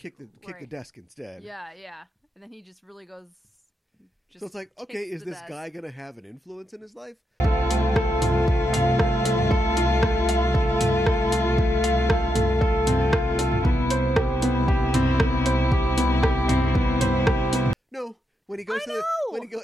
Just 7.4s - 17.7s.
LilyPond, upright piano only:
\new Staff \with { instrumentName = "Upright piano" } { \time 4/4 \key f \lydian \tempo 4 = 116 a'8 a8 a'8 f'8 a8 f''8 a'8 a8 | a'8 f'8 a8 f''8 a'8 a8 a'8 f'8 | a8 f''8 a'8 a8 a'8 c'8 f'8 a'8 | b8 c''8 g'8 b8 g'8 c'8 b8 c''8 |
g'8 b8 g'8 c'8 b8 c''8 g'8 b8 | }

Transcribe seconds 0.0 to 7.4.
kick the kick the desk instead Yeah, yeah, and then he just really goes. Just so it's like, okay, is this desk. guy going to have an influence in his life?